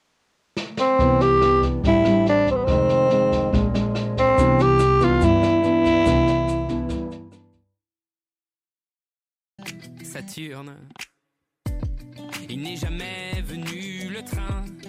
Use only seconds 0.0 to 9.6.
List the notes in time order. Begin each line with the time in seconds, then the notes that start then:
0.56 snare
0.77 C4, snare
0.99 C2 C3 E3 B3 D4, kick, snare
1.20 G4, snare
1.41 E3 B3 D4, cross-stick, snare
1.62 kick, snare
1.84 A1 A2 G3 C4 D4 E4, kick, snare
2.05 G3 C4 D4, cross-stick, snare
2.26 D4, snare
2.47 kick, snare
2.51 C4
2.56 B3
2.64 C4, kick, cross-stick, snare
2.68 F1 F2 D#3 G#3 C4
2.89 snare
3.10 D#3 G#3 C4, snare
3.32 kick, snare
3.52 A#1 A#2 G#3 C4 D4, kick, cross-stick, snare
3.74 G#3 C4 D4, snare
3.95 cross-stick, snare
4.16 C4, kick, snare
4.38 C2 C3 E3 B3 D4, kick, snare, shaker
4.59 G4, snare, shaker
4.79 cross-stick, snare, shaker
5.00 E3 B3 D4 F4, kick, snare, shaker
5.21 G2 E4, kick, snare, shaker
5.43 cross-stick, snare, shaker
5.63 E3 B3 D4, snare, shaker
5.85 kick, snare, shaker
6.06 C2 C3 E3 B3 D4, kick, cross-stick, snare, shaker
6.27 snare, shaker
6.48 snare, shaker
6.69 E3 B3 D4, kick, snare, shaker
6.89 G2, kick, cross-stick, snare, shaker
7.11 snare, shaker
7.31 E3 B3 D4, cross-stick, snare, shaker
7.53 kick, snare, shaker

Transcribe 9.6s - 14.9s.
Saturne. Il n'est jamais venu le train,